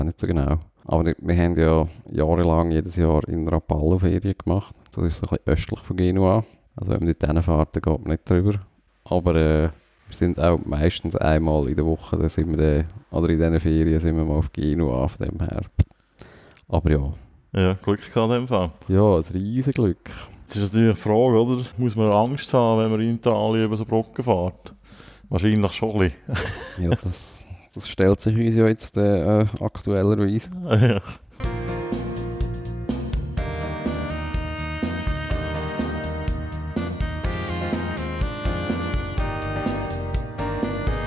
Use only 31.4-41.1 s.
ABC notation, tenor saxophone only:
X:1
M:4/4
L:1/8
Q:"Swing 16ths" 1/4=124
K:Eb
V:1 name="Tenor saxophone"
B,2 z6 | B,2 D E4- E- | E6 D E | G F E C D4 |
E3 z3 D E |]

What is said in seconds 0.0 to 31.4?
nicht so genau. Aber wir haben ja jahrelang jedes Jahr in Rapallo Ferien gemacht. Das ist so ein bisschen östlich von Genua. Also wenn man dort hinfährt, dann geht man nicht drüber. Aber äh, wir sind auch meistens einmal in der Woche, dann sind wir dann, oder in diesen Ferien sind wir mal auf Genua, von dem her. Aber ja, Ja, Glück gehabt in dem Fall. ja, ein riesen Glück. Jetzt ist natürlich die Frage, oder? Muss man Angst haben, wenn man in Italien über so Brücken fährt? Wahrscheinlich schon ein Ja, das, das stellt sich uns ja jetzt äh, äh, aktuellerweise. bisschen. ja.